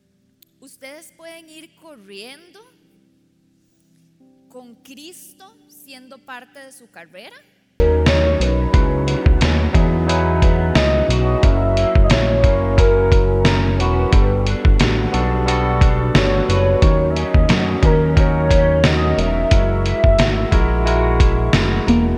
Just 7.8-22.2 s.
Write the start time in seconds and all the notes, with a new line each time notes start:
Already playing: D#2 D#3 F#3 C#4 D#4 A#4
8.06 D#4 C#5, snare, closed hi-hat
8.40 B1 B4, closed hi-hat
8.72 C#2 C#3 F#3 D#4 E4 B4, kick, closed hi-hat
9.07 B3, closed hi-hat
9.26 C#2, kick
9.41 D#2 C#4, snare, closed hi-hat
9.72 E2 F#3 B3 D#4 E4 G#4, kick, closed hi-hat
10.07 F#3 C#4 D#4 E4 B4, closed hi-hat
10.42 B3, kick, closed hi-hat
10.75 C#2 C#4 D#5, snare, closed hi-hat
11.09 B1 F#4 D#5, closed hi-hat
11.42 F#1 F#2 F#3 C#4 E4 A#4 E5, kick, closed hi-hat
11.77 A#3, closed hi-hat
11.95 F#1, kick
12.04 D#5
12.10 A#1 C#4 C#5, snare, closed hi-hat
12.43 F#1 F#3 A#3 C#4 E4 A#4, kick, closed hi-hat
12.76 F#3 C#4 E4 A#4, kick, closed hi-hat
13.12 kick, closed hi-hat
13.45 C#4 A#4, snare, closed hi-hat
13.79 E1 F#4 B4, closed hi-hat
14.11 G1 G3 B3 F#4 A4, kick, closed hi-hat
14.47 D4, closed hi-hat
14.65 G1, kick
14.80 A1 F#4, snare, closed hi-hat
15.12 B1 G3 B3 D4 F#4 A4, closed hi-hat
15.46 G3 B3 F#4 A4, closed hi-hat
15.81 D4, kick, closed hi-hat
16.14 G1 F#4 C#5, snare, closed hi-hat
16.48 F#1 B4 C#5, closed hi-hat
16.81 D#2 D#3 F#3 C#4 D#4 A#4, kick, closed hi-hat
17.10 E5
17.16 C#4 D#5, closed hi-hat
17.34 D#2, kick
17.49 F#2 F#4, snare, closed hi-hat
17.82 D#2 F#3 C#4 D#4 A#4, kick, closed hi-hat
18.16 F#3 C#4 D#4 F#4 A#4 C#5, kick, closed hi-hat
18.49 C#4, kick, closed hi-hat
18.83 F#4 D#5, snare, closed hi-hat
19.17 E1 A#4 E5, closed hi-hat
19.51 F#1 F#3 G#3 E4 F#4 A#4, kick, closed hi-hat
19.85 E4, closed hi-hat
20.04 F#1, kick
20.18 G#1 F#4, snare, closed hi-hat
20.51 A#1 G#3 E4 F#4 A#4, kick, closed hi-hat
20.85 G#3 E4 F#4 A#4, closed hi-hat
21.20 E4, kick, closed hi-hat
21.53 F#1 F#4, snare, closed hi-hat
21.87 E1 A#3 A#4, closed hi-hat